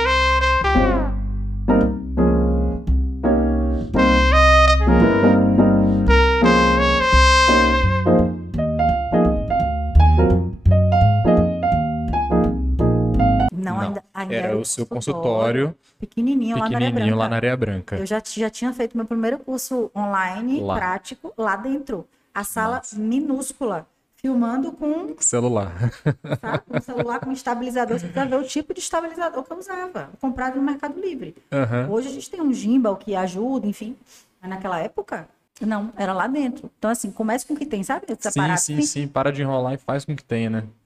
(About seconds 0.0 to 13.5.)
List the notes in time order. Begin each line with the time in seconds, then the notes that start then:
Already playing: C2
0.06 C5
0.41 C5
0.61 C#2 G4
0.74 G1 G#3 C4 C#4 F4 C5
1.68 G3 A#3 C4 D#4 A#4
1.81 C2
2.17 F3 G#3 A#3 C#4 G#4
2.74 muted upright bass stroke
2.87 C2
3.23 A#3 C#4 D#4 G4 C#5
3.81 C#2
3.94 C2 G3 A#3 C4 D#4 A#4 C5
4.32 D#5
4.67 D#5
4.80 G#4
4.87 F3 G#3 A#3 C#4 G#4 A#4
5.00 G1 G#3 B3 C#4 E4 B4
5.22 G3 A#3 C4 D#4 A#4
5.58 G3 A#3 C4 D#4 A#4
6.06 C2 A#4
6.41 F3 G#3 A#3 C#4 G#4 C5
6.78 C#5
7.00 C5, muted upright bass stroke
7.12 C2
7.47 A#3 C#4 D#4 G4 C#5
7.83 F#2
8.05 F3 A#3 D#4 G#4 C5
8.19 F2
8.54 D#2
8.58 D#5
8.79 F5
8.89 C#2
9.11 F3 A#3 D#4 G#4 D#5, muted upright bass stroke
9.25 C2
9.36 G#1
9.48 F1 F5
9.60 D2
9.95 D#2
10.00 G#5
10.17 F#3 C4 F4 A#4
10.30 F2
10.53 muted upright bass stroke
10.65 F#2
10.71 D#5
10.92 F5
11.01 G#2
11.24 F3 A#3 D#4 G#4 D#5, muted upright bass stroke
11.37 F2
11.63 F5
11.72 D#2
12.08 C#2
12.13 G#5
12.30 F3 A#3 D#4 G#4
12.44 C2
12.79 A#1 F3 A#3 D#4 G#4
13.14 G#1
13.19 F5
13.40 F#5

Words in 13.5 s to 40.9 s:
Não, não ainda, ainda era, era o seu consultório, pequenininho, pequenininho lá na Areia Branca. Eu já, já tinha feito meu primeiro curso online, lá. prático, lá dentro. A sala Nossa. minúscula filmando com celular. Sabe? Um celular com estabilizador. Você precisa ver o tipo de estabilizador que eu usava, comprado no Mercado Livre. Uhum. Hoje a gente tem um gimbal que ajuda, enfim. Mas naquela época, não, era lá dentro. Então, assim, comece com o que tem, sabe? Sim, sim, sim. Para de enrolar e faz com o que tem, né?